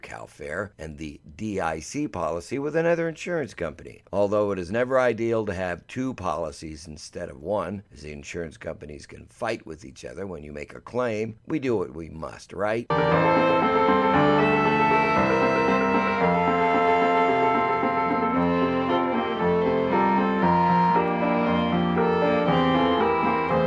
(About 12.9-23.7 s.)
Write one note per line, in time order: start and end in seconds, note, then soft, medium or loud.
12.90 13.09 E2 medium
12.90 13.11 D3 medium
12.90 13.15 D4 medium
12.90 13.14 G4 medium
12.90 12.98 A#4 medium
12.90 13.14 D5 medium
12.98 13.11 A#4 medium
13.11 14.10 A1 medium
13.11 13.64 E3 medium
13.11 13.63 C5 medium
13.24 13.45 A4 medium
13.37 13.57 C4 medium
13.49 13.70 A4 medium
13.62 13.88 A3 medium
13.62 13.83 C4 medium
13.62 14.13 A4 medium
13.62 14.14 C5 medium
13.75 13.96 A4 medium
13.86 14.65 G3 medium
13.86 14.09 C4 medium
14.02 14.14 A4 medium
14.13 15.13 D2 medium
14.13 14.64 A4 medium
14.13 14.40 D5 medium
14.28 14.47 A4 soft
14.38 14.60 A3 soft
14.38 16.21 E5 medium
14.53 14.73 A4 medium
14.63 15.17 F3 medium
14.63 14.86 A3 medium
14.63 14.73 A4 medium
14.80 14.99 A4 medium
14.89 15.11 A3 medium
14.89 15.17 A#4 medium
15.03 15.16 A4 soft
15.15 16.19 C2 medium
15.15 15.69 E3 medium
15.15 15.67 C5 medium
15.30 15.50 A#4 medium
15.42 15.63 C4 soft
15.56 15.77 A#4 soft
15.68 16.22 G3 medium
15.68 15.89 C4 soft
15.68 15.76 C5 medium
15.81 16.03 A#4 soft
15.94 16.16 C4 medium
15.94 16.24 A#4 medium
16.07 16.21 A#4 soft
16.21 17.25 F2 medium
16.21 18.08 F3 medium
16.21 18.16 A4 medium
16.21 18.12 F5 medium
16.34 16.56 A4 soft
16.48 16.70 C4 soft
16.61 16.83 A4 soft
16.74 16.96 C4 soft
16.88 17.10 A4 soft
17.02 17.24 C4 soft
17.15 17.37 A4 soft
17.28 17.50 C3 soft
17.43 17.64 A4 soft
17.55 17.77 C4 soft
17.69 17.91 A4 soft
17.83 18.04 C4 soft
17.97 18.18 A4 soft
18.08 18.35 A#3 medium
18.08 18.31 C4 soft
18.22 18.36 A4 soft
18.34 19.37 F2 soft
18.34 19.14 C4 medium
18.34 19.15 C4 soft
18.34 18.84 A4 soft
18.61 19.03 C3 soft
18.88 18.96 F4 soft
18.88 19.12 F4 soft
18.88 19.12 A4 soft
19.13 19.38 A#3 medium
19.13 19.37 A#3 medium
19.13 19.55 C4 soft
19.13 19.40 G4 soft
19.38 20.40 F2 soft
19.38 19.89 A3 medium
19.38 19.91 A3 medium
19.38 19.64 A4 soft
19.64 20.06 C3 soft
19.64 19.93 C5 soft
19.90 20.43 G3 medium
19.90 20.41 G3 soft
19.90 20.15 F4 soft
19.90 20.15 A4 soft
19.90 20.19 A#4 soft
20.18 20.43 C4 soft
20.18 20.43 A4 medium
20.42 21.43 F2 soft
20.42 20.93 F3 medium
20.42 20.97 F4 soft
20.42 20.96 A#4 medium
20.69 21.10 F3 soft
20.93 21.94 A#3 medium
20.93 21.98 A#3 medium
20.93 21.19 D4 soft
20.93 21.18 G4 soft
20.93 21.18 A#4 soft
21.20 21.62 D4 soft
21.20 21.48 E4 soft
21.46 22.45 F2 soft
21.46 21.74 F4 soft
21.72 22.13 F3 soft
21.72 21.97 G4 soft
21.96 22.20 G4 soft
21.96 22.47 A4 medium
21.96 22.20 A#4 soft
22.22 22.46 A#3 medium
22.22 22.47 A#3 medium
22.22 22.48 D4 soft
22.47 23.47 E2 soft
22.47 22.98 C4 medium
22.47 22.77 G4 soft
22.47 22.76 G4 soft
22.74 23.15 E3 soft
22.74 23.02 F4 soft
22.74 23.02 A4 medium
22.98 23.06 A3 medium
22.98 23.50 E4 medium
22.98 23.23 G4 soft
22.98 23.23 A#4 soft
22.98 23.51 A#4 soft
23.23 23.31 A#3 medium
23.23 23.66 C4 soft
23.48 23.66 E2 soft
23.48 23.66 A3 medium
23.48 23.66 C5 medium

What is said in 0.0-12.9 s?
CalFair and the DIC policy with another insurance company. Although it is never ideal to have two policies instead of one, as the insurance companies can fight with each other when you make a claim, we do what we must, right?